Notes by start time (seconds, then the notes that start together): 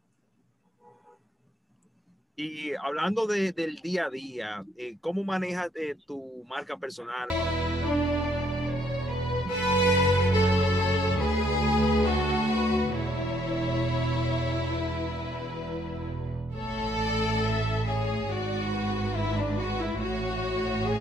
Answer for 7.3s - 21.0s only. Already playing: E1 E2 E4 C#5
7.42 B4
7.84 D4 D5
8.68 C#5
9.10 B4
9.50 F#1 F#2 A4 B4
10.34 A4 C#5
10.77 C#5
11.18 D2 G#4 B4
11.64 B4
12.05 F#4 A4
12.50 B4
12.93 E1 E2 E4 C#5
14.73 B4
16.54 A1 A2 A4 C#5
17.01 D5
17.46 E5
17.88 G#4 C#5
18.30 G#1 G#2 F#4 D5
18.73 B4
19.15 E4
19.37 D4
19.58 F#4
19.80 E4
20.00 A1 A2 F#4 C#5
20.87 G#4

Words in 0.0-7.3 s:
Y hablando de, del día a día, eh, ¿cómo manejas eh, tu marca personal?